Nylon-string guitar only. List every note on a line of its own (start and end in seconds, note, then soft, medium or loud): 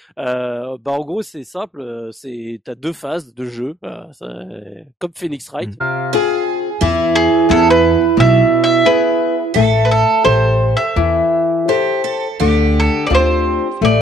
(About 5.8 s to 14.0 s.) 5.80 6.11 C3 medium
6.13 6.68 C4 soft
6.13 6.68 F4 soft
6.13 6.69 G#4 medium
6.82 7.48 E3 medium
7.49 8.03 B3 medium
7.49 8.04 E4 soft
7.49 8.04 G#4 medium
8.17 8.83 B2 medium
8.85 9.41 B3 soft
8.85 9.42 E4 soft
8.85 9.42 G#4 soft
9.56 10.24 A3 medium
10.24 10.82 G4 soft
10.24 10.82 A4 soft
10.24 10.82 C5 soft
10.96 11.67 E3 medium
11.68 12.26 G4 soft
11.68 12.26 A4 soft
11.68 12.26 C5 soft
12.40 13.09 D3 medium
13.10 13.67 C4 soft
13.10 13.67 D4 soft
13.10 13.67 F4 soft
13.82 14.01 A3 medium